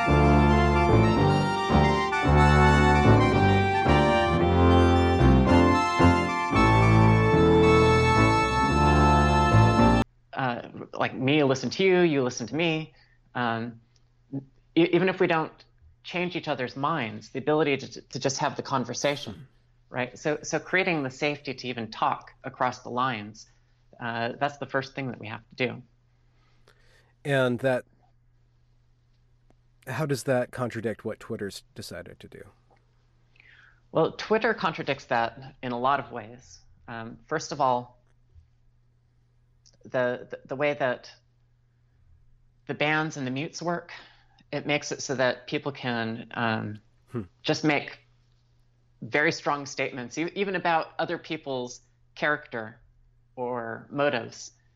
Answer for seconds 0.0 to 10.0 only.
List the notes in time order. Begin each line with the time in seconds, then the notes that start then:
Already playing: F5 A5 D6
0.06 D2 D3 F3 A3 D4 F4 A4
0.50 C6
0.75 D6
0.88 A1 A2 F3 A3 D4 F4 A4
1.03 A#5 E6
1.16 G1 G2 F3 A#3 D4 F4 G4
1.30 F6
1.56 D6
1.70 D2 D3 F3 A#3 D4 F4 G4
1.84 C6
2.12 F#5 A5 D6
2.23 D2 D3 A3 C4 D4 F#4
2.27 F#4
2.39 E6
2.67 F#6
2.95 D6
3.04 A1 A2 D3 A3 C4 D4 F#4
3.20 G5 C6
3.31 G1 G2 D3 G3 A#3 D4 G4
3.47 A#5
3.74 A5
3.85 D2 D3 G3 A#3 D4 F4 G4 D5 G5 A#5
4.13 D#2
4.19 D2
4.26 D#2
4.33 E2
4.37 F2 C3 F3 A3 C4 F4 G4
4.42 F4
4.70 G6
4.95 A6
5.19 C2 C3 F3 A3 C4 F4 G6
5.46 F2 C3 F3 A3 C4 D4 F4 A5 C6 F6
5.74 E6
5.99 F2 C3 F3 A3 C4 D4 F4 F6
6.28 D6
6.50 A1 A2 C#3 E3 A3 C#4 E4 G4
6.55 E4 A5 C#6 E6
6.81 D6
7.06 A4 C#6
7.31 E1 E2 C#3 E3 A3 C#4 E4
7.35 E4 E6
7.62 A5 C#6 E6
8.15 A1 A2 C#3 E3 A3 C#4 E4
8.43 C2
8.50 B1
8.57 C2
8.63 C#2
8.68 D2 D3 F3 A3 D4 F4
8.72 F4
9.51 A1 A2 D3 F3 A3 D4 F4
9.77 A#1 A#2 C3 F3 A#3 C4 D4 G4